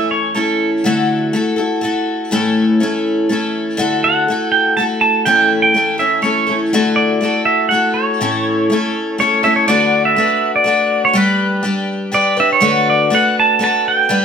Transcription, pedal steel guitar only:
0.11 C#5
0.35 A4
4.04 F#5
4.52 G5
4.77 A5
5.01 A5
5.25 G5
5.62 G5
5.99 E5
6.23 C#5
6.96 D5
7.45 E5
7.69 F#5
7.94 C#5
9.20 C#5
9.44 E5
9.56 C#5
9.68 D5
10.05 E5
10.56 D5
11.05 C#5
11.17 B4
12.14 D5
12.40 E5
12.53 C#5
12.90 D5
13.15 F#5
13.40 A5
13.64 A5
13.88 G5

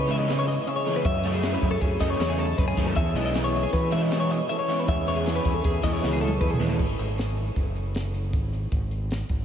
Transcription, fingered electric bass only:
Already playing: C#3
1.05 F#2
1.62 F#2
1.81 F#2
2.01 F#2
2.19 E2
2.58 F#2
2.77 F#2
2.97 E2
3.14 B1
3.73 E3
4.88 E2
5.45 E2
5.65 E2
5.83 E2
6.03 C#2
6.40 E2
6.59 D#2
6.80 G#1
6.99 G#1
7.56 F#1
8.33 G#1
8.72 G#1
9.30 G#1

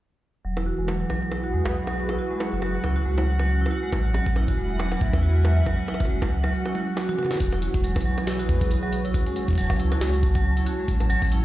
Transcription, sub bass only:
0.45 E1
0.79 E1
1.10 B1
1.53 E2
1.66 B1
2.53 F#1
2.84 C#2
3.06 C#2
3.93 A1
4.26 A1
4.58 E1
5.01 A2
5.13 E2
6.00 F#1
6.32 C#2
7.40 E1
7.74 E1
8.06 B1
8.49 E2
8.61 B1
9.48 F#1
9.80 C#2
10.01 C#2
10.88 A1
11.22 A1

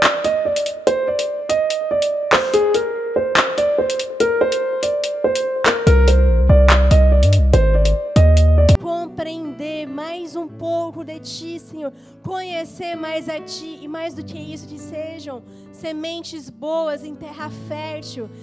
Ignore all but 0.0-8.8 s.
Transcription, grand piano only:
Already playing: D5
0.25 D#5
0.45 D5
0.87 C5
1.08 D5
1.49 D#5
1.91 D5
2.33 C5
2.54 G#4
2.74 A#4
3.16 C5
3.58 D5
3.78 C5
4.20 A#4
4.41 C5
4.83 D5
5.24 C5
5.66 A#4
5.87 A#4
6.08 C5
6.49 D5
6.91 D#5
7.12 D5
7.53 C5
7.75 D5
8.16 D#5
8.58 D5

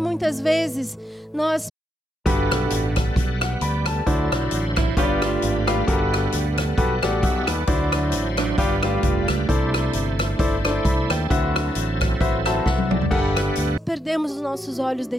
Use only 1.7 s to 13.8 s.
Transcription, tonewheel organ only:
2.26 G3 B3 A4 F#5
3.42 F#5
3.62 D5
3.88 A4
4.07 F#3 D4 E4 C5
4.98 G3 D4 F4 B4
5.86 G3 B3 A4 F#5
7.22 E5
7.48 D5
7.68 F#3 D4 E4 C5
8.59 G3 D4 F4 B4
9.50 A3 D4 E4 C5
10.64 G5
10.85 E5
11.11 A5
11.28 F#3 C4 E4 A4
13.11 G3 B3 A4 F#5

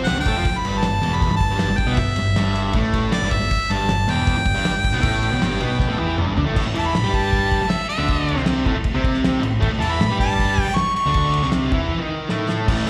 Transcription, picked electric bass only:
0.08 C2
0.18 D2
0.27 A2
0.37 F2
0.65 G1
0.83 G1
1.02 E1
1.30 G1
1.51 G1
1.69 G1
1.87 B1
1.97 G1
2.17 G1
2.36 G1
2.74 A1
3.22 G1
3.31 G1
3.70 G1
3.90 G1
4.08 E1
4.38 G1
4.56 G1
4.75 G1
4.94 B1
5.04 A1
5.32 B1
5.42 G1
5.61 B1
5.88 A1
6.00 E2
6.18 E1
6.28 G1
6.37 D2
6.47 A1
6.56 A1
6.67 A1
6.77 E2
6.93 A1
7.05 G2
7.61 muted picked electric bass stroke
7.98 D2
8.37 C2
8.66 A1
8.76 muted picked electric bass stroke
8.95 C2
9.42 A1
9.62 A1
9.70 A1
9.81 E2
10.00 A1
10.08 G2
10.68 muted picked electric bass stroke
11.06 D2
11.43 C2
11.72 E2
12.68 A1

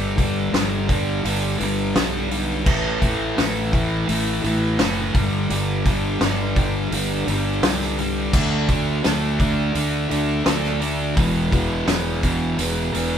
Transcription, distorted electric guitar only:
Already playing: G2 D3 G3
0.16 G2 D3 G3
0.53 G2 D3 G3
0.89 G2 D3 G3
1.24 G2 D3 G3
1.58 G2 D3 G3
1.94 G2 D3 G3
2.30 G2 D3 G3
2.66 A2 E3 A3
3.02 A2 E3 A3
3.37 A2 E3 A3
3.72 A2 E3 A3
4.08 A2 E3 A3
4.43 A2 E3 A3
4.79 A2 E3 A3
5.14 G2 D3 G3
5.51 G2 D3 G3
5.86 G2 D3 G3
6.22 G2 D3 G3
6.56 G2 D3 G3
6.92 G2 D3 G3
7.27 G2 D3 G3
7.64 G2 D3 G3
7.98 G2 D3 G3
8.34 D3 A3 D4
8.69 D3 A3 D4
9.04 D3 A3 D4
9.39 D3 A3 D4
9.75 D3 A3 D4
10.10 D3 A3 D4
10.45 D3 A3 D4
10.80 D3 A3 D4
11.15 E2 B2 E3
11.51 E2 B2 E3
11.87 E2 B2 E3
12.23 E2 B2 E3
12.59 E2 B2 E3
12.93 E2 B2 E3

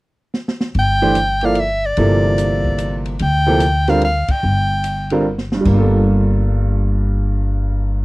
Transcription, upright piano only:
1.02 E3 A3 D4 G4 C5
1.42 F3 A#3 E4 A4 D5
1.97 C3 F3 A#3 E4 A4
3.46 C3 F3 A#3 E4 A4
3.88 D3 G3 C4 F4 A#4
5.11 D3 G3 C4 F4 A#4
5.54 G2
5.61 G3
5.67 A#3
5.73 F4
5.79 A4

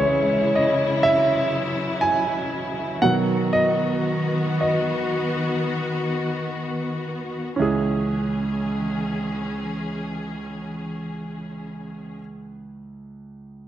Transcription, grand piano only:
Already playing: C#3 E3 G#3 C#5 E5
0.55 D#5
1.03 E5
2.01 G#5
3.02 B2 D#3 F#3 F#5
3.53 D#5
4.61 D#5
7.56 C#2 C#4 E4
7.62 G#4

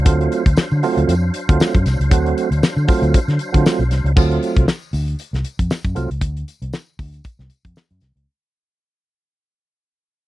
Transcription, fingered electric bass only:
0.06 D2
0.46 D2
0.72 D3
0.97 D2
1.08 F2
1.49 D2
1.75 F#2
1.86 C2
2.00 C#2
2.11 D2
2.51 D2
2.62 muted fingered electric bass stroke
2.77 D3
3.02 D2
3.28 D3
3.54 D3
3.79 B1
3.90 C2
4.04 C#2
4.17 D2
4.57 C2
4.93 D2
5.33 C2
5.59 F2
5.85 F#2
5.96 C2
6.11 C#2
6.21 D2
6.62 C2
6.99 D2
7.39 C2
7.65 F2
7.91 F#2
8.01 C2
8.16 C#2

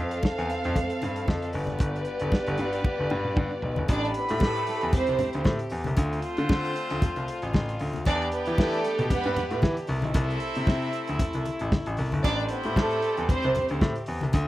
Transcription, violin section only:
Already playing: C4 A4 F5
1.53 B3 G4 D5
3.89 D4 D5
4.16 B3 B4
4.43 A3 A4
4.95 C4 C5
8.07 D4 D5
8.32 B3 B4
8.58 A3 A4
9.10 B3 B4
12.23 D4 D5
12.50 B3 B4
12.77 A3 A4
13.30 C4 C5

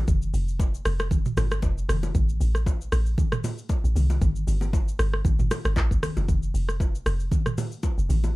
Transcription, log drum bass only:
0.08 F1
0.34 F1
0.85 F1
1.37 G1
1.63 F1
1.89 F1
2.15 A1
2.41 A1
2.92 A1
3.84 A1
3.96 C2
4.22 G1
4.47 G1
4.99 G1
5.25 A1
5.39 G1
5.65 G1
5.76 A1
5.91 G1
6.17 F1
6.29 F1
6.54 F1
7.06 F1
7.98 F1
8.09 A1

